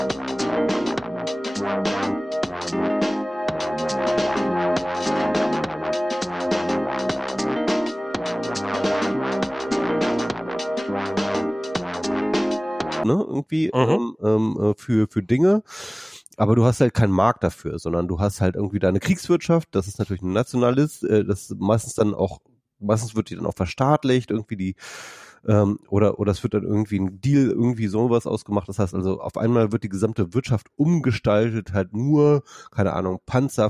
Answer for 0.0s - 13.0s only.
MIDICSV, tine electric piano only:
0, 0, Header, 1, 2, 480
1, 0, Start_track
1, 0, Key_signature, -3, "minor"
1, 0, Tempo, 582524
1, 86, Time_signature, 4, 2, 24, 8
1, 10741, End_track
2, 0, Start_track
2, 0, Title_t, "Tine electric piano"
2, 0, Program_c, 0, 4
2, 324, Note_on_c, 0, 62, 85
2, 324, Note_on_c, 0, 63, 85
2, 324, Note_on_c, 0, 67, 99
2, 325, Note_on_c, 0, 58, 93
2, 448, Note_off_c, 0, 58, 0
2, 448, Note_off_c, 0, 62, 0
2, 448, Note_off_c, 0, 63, 0
2, 448, Note_off_c, 0, 67, 0
2, 470, Note_on_c, 0, 58, 78
2, 470, Note_on_c, 0, 62, 73
2, 470, Note_on_c, 0, 63, 68
2, 470, Note_on_c, 0, 70, 86
2, 542, Note_off_c, 0, 62, 0
2, 542, Note_off_c, 0, 63, 0
2, 542, Note_off_c, 0, 70, 0
2, 543, Note_off_c, 0, 58, 0
2, 565, Note_on_c, 0, 62, 75
2, 566, Note_on_c, 0, 58, 86
2, 566, Note_on_c, 0, 63, 74
2, 566, Note_on_c, 0, 65, 97
2, 724, Note_off_c, 0, 58, 0
2, 724, Note_off_c, 0, 62, 0
2, 724, Note_off_c, 0, 63, 0
2, 724, Note_off_c, 0, 65, 0
2, 1670, Note_on_c, 0, 58, 89
2, 1670, Note_on_c, 0, 62, 83
2, 1670, Note_on_c, 0, 63, 81
2, 1670, Note_on_c, 0, 67, 95
2, 1786, Note_off_c, 0, 58, 0
2, 1786, Note_off_c, 0, 62, 0
2, 1786, Note_off_c, 0, 63, 0
2, 1786, Note_off_c, 0, 67, 0
2, 2246, Note_on_c, 0, 56, 90
2, 2246, Note_on_c, 0, 60, 82
2, 2247, Note_on_c, 0, 63, 86
2, 2247, Note_on_c, 0, 67, 100
2, 2369, Note_off_c, 0, 56, 0
2, 2369, Note_off_c, 0, 60, 0
2, 2369, Note_off_c, 0, 63, 0
2, 2369, Note_off_c, 0, 67, 0
2, 2389, Note_on_c, 0, 60, 68
2, 2389, Note_on_c, 0, 68, 85
2, 2390, Note_on_c, 0, 56, 78
2, 2390, Note_on_c, 0, 63, 69
2, 2462, Note_off_c, 0, 56, 0
2, 2462, Note_off_c, 0, 60, 0
2, 2462, Note_off_c, 0, 63, 0
2, 2462, Note_off_c, 0, 68, 0
2, 2485, Note_on_c, 0, 56, 82
2, 2485, Note_on_c, 0, 63, 74
2, 2486, Note_on_c, 0, 60, 75
2, 2486, Note_on_c, 0, 65, 91
2, 2644, Note_off_c, 0, 56, 0
2, 2644, Note_off_c, 0, 60, 0
2, 2644, Note_off_c, 0, 63, 0
2, 2645, Note_off_c, 0, 65, 0
2, 3589, Note_on_c, 0, 63, 81
2, 3589, Note_on_c, 0, 67, 98
2, 3590, Note_on_c, 0, 56, 88
2, 3590, Note_on_c, 0, 60, 81
2, 3706, Note_off_c, 0, 56, 0
2, 3706, Note_off_c, 0, 60, 0
2, 3706, Note_off_c, 0, 63, 0
2, 3706, Note_off_c, 0, 67, 0
2, 4166, Note_on_c, 0, 56, 92
2, 4166, Note_on_c, 0, 60, 85
2, 4166, Note_on_c, 0, 63, 81
2, 4166, Note_on_c, 0, 67, 103
2, 4289, Note_off_c, 0, 56, 0
2, 4289, Note_off_c, 0, 60, 0
2, 4289, Note_off_c, 0, 63, 0
2, 4289, Note_off_c, 0, 67, 0
2, 4310, Note_on_c, 0, 56, 79
2, 4310, Note_on_c, 0, 60, 70
2, 4311, Note_on_c, 0, 63, 69
2, 4311, Note_on_c, 0, 68, 86
2, 4382, Note_off_c, 0, 60, 0
2, 4383, Note_off_c, 0, 56, 0
2, 4383, Note_off_c, 0, 63, 0
2, 4383, Note_off_c, 0, 68, 0
2, 4405, Note_on_c, 0, 56, 82
2, 4405, Note_on_c, 0, 60, 72
2, 4405, Note_on_c, 0, 63, 76
2, 4405, Note_on_c, 0, 65, 89
2, 4564, Note_off_c, 0, 56, 0
2, 4564, Note_off_c, 0, 60, 0
2, 4564, Note_off_c, 0, 63, 0
2, 4564, Note_off_c, 0, 65, 0
2, 5510, Note_on_c, 0, 63, 80
2, 5511, Note_on_c, 0, 56, 91
2, 5511, Note_on_c, 0, 60, 80
2, 5511, Note_on_c, 0, 67, 92
2, 5626, Note_off_c, 0, 56, 0
2, 5626, Note_off_c, 0, 63, 0
2, 5626, Note_off_c, 0, 67, 0
2, 5627, Note_off_c, 0, 60, 0
2, 6086, Note_on_c, 0, 58, 96
2, 6086, Note_on_c, 0, 62, 83
2, 6086, Note_on_c, 0, 63, 83
2, 6086, Note_on_c, 0, 67, 106
2, 6209, Note_off_c, 0, 58, 0
2, 6209, Note_off_c, 0, 62, 0
2, 6209, Note_off_c, 0, 63, 0
2, 6209, Note_off_c, 0, 67, 0
2, 6231, Note_on_c, 0, 58, 78
2, 6231, Note_on_c, 0, 62, 69
2, 6231, Note_on_c, 0, 63, 73
2, 6231, Note_on_c, 0, 70, 89
2, 6303, Note_off_c, 0, 58, 0
2, 6303, Note_off_c, 0, 62, 0
2, 6303, Note_off_c, 0, 63, 0
2, 6303, Note_off_c, 0, 70, 0
2, 6324, Note_on_c, 0, 58, 83
2, 6324, Note_on_c, 0, 63, 75
2, 6324, Note_on_c, 0, 65, 96
2, 6325, Note_on_c, 0, 62, 74
2, 6483, Note_off_c, 0, 63, 0
2, 6483, Note_off_c, 0, 65, 0
2, 6484, Note_off_c, 0, 58, 0
2, 6484, Note_off_c, 0, 62, 0
2, 7430, Note_on_c, 0, 67, 97
2, 7431, Note_on_c, 0, 58, 88
2, 7431, Note_on_c, 0, 62, 81
2, 7431, Note_on_c, 0, 63, 81
2, 7546, Note_off_c, 0, 58, 0
2, 7546, Note_off_c, 0, 62, 0
2, 7546, Note_off_c, 0, 67, 0
2, 7547, Note_off_c, 0, 63, 0
2, 8006, Note_on_c, 0, 58, 92
2, 8006, Note_on_c, 0, 62, 87
2, 8006, Note_on_c, 0, 63, 86
2, 8006, Note_on_c, 0, 67, 109
2, 8129, Note_off_c, 0, 58, 0
2, 8129, Note_off_c, 0, 62, 0
2, 8129, Note_off_c, 0, 63, 0
2, 8129, Note_off_c, 0, 67, 0
2, 8151, Note_on_c, 0, 62, 67
2, 8151, Note_on_c, 0, 63, 74
2, 8152, Note_on_c, 0, 58, 75
2, 8152, Note_on_c, 0, 70, 89
2, 8223, Note_off_c, 0, 58, 0
2, 8223, Note_off_c, 0, 62, 0
2, 8223, Note_off_c, 0, 63, 0
2, 8223, Note_off_c, 0, 70, 0
2, 8246, Note_on_c, 0, 62, 78
2, 8246, Note_on_c, 0, 63, 76
2, 8247, Note_on_c, 0, 58, 85
2, 8247, Note_on_c, 0, 65, 91
2, 8405, Note_off_c, 0, 58, 0
2, 8405, Note_off_c, 0, 62, 0
2, 8405, Note_off_c, 0, 63, 0
2, 8405, Note_off_c, 0, 65, 0
2, 9349, Note_on_c, 0, 63, 80
2, 9350, Note_on_c, 0, 58, 88
2, 9350, Note_on_c, 0, 62, 81
2, 9350, Note_on_c, 0, 67, 98
2, 9466, Note_off_c, 0, 58, 0
2, 9466, Note_off_c, 0, 62, 0
2, 9466, Note_off_c, 0, 63, 0
2, 9466, Note_off_c, 0, 67, 0
2, 9924, Note_on_c, 0, 56, 97
2, 9924, Note_on_c, 0, 60, 85
2, 9924, Note_on_c, 0, 63, 87
2, 9925, Note_on_c, 0, 67, 100
2, 10048, Note_off_c, 0, 56, 0
2, 10048, Note_off_c, 0, 60, 0
2, 10048, Note_off_c, 0, 63, 0
2, 10049, Note_off_c, 0, 67, 0
2, 10069, Note_on_c, 0, 56, 77
2, 10069, Note_on_c, 0, 60, 69
2, 10069, Note_on_c, 0, 63, 69
2, 10069, Note_on_c, 0, 68, 87
2, 10142, Note_off_c, 0, 56, 0
2, 10142, Note_off_c, 0, 60, 0
2, 10142, Note_off_c, 0, 63, 0
2, 10142, Note_off_c, 0, 68, 0
2, 10163, Note_on_c, 0, 60, 74
2, 10163, Note_on_c, 0, 65, 97
2, 10164, Note_on_c, 0, 56, 80
2, 10164, Note_on_c, 0, 63, 75
2, 10323, Note_off_c, 0, 60, 0
2, 10323, Note_off_c, 0, 63, 0
2, 10323, Note_off_c, 0, 65, 0
2, 10324, Note_off_c, 0, 56, 0
2, 10741, End_track
0, 0, End_of_file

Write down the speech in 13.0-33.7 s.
ne, irgendwie mhm. ähm, ähm äh, für für Dinge. Aber du hast halt keinen Markt dafür, sondern du hast halt irgendwie deine Kriegswirtschaft, das ist natürlich ein Nationalist, äh, das meistens dann auch, meistens wird die dann auch verstaatlicht, irgendwie die ähm, oder oder es wird dann irgendwie ein Deal irgendwie sowas ausgemacht. Das heißt also auf einmal wird die gesamte Wirtschaft umgestaltet, halt nur keine Ahnung Panzer,